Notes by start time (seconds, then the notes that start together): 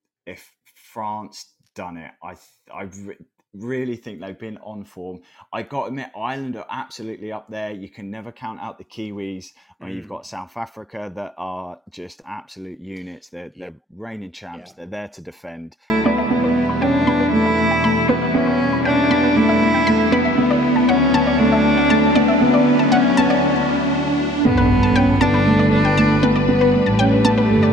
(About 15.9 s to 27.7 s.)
Already playing: D2 D3 F#3 E4, riser
16.04 A3 B3 D5
16.18 E5
16.30 E2 B2 G3 B3
16.44 B4
16.69 B5
16.81 C#4 D4 G5
17.07 B3 B5
17.20 B4
17.32 A3 E4
17.46 E5
17.71 G5
17.84 A3 B5
18.08 B3 B4
18.22 E5
18.34 B3 C#4
18.47 B4
18.73 B5
18.85 C#4 D4 G5
19.11 B3 B5
19.24 B4
19.36 A3 E4
19.49 E5
19.74 G5
19.87 A3 B5
20.12 B3 B4
20.25 E5
20.38 D2 D3 F#3 B3
20.51 D5
20.76 A5
20.88 C#4 F#5
21.14 B3 A5
21.27 D5
21.39 A3 D4
21.52 E5
21.77 F#5
21.90 A3 A5
22.15 A3 B3 D5
22.28 E5
22.41 B3
22.54 D5
22.79 A5
22.92 C#4 F#5
23.17 B3 A5
23.30 D5
24.45 G1 G3 B3 D4 A4 B4, impact
24.57 B4
24.83 A5
24.96 C#4 G5
25.21 B3 D4 A5
25.34 B4
25.47 A3
25.59 D5
25.72 D4
25.85 G5
25.97 A3 A5
26.22 A3 B3 B4
26.36 D5
26.48 B3 G4
26.61 B4
26.74 A3
26.86 A1 A5
26.99 C#4 G5
27.24 B3 A5
27.38 B4
27.50 G1 A3
27.63 D5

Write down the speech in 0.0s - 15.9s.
if France done it. I I re- really think they've been on form. I got to admit, Ireland are absolutely up there. You can never count out the Kiwis. I mean, mm. you've got South Africa that are just absolute units. They're they're reigning champs. Yeah. They're there to defend.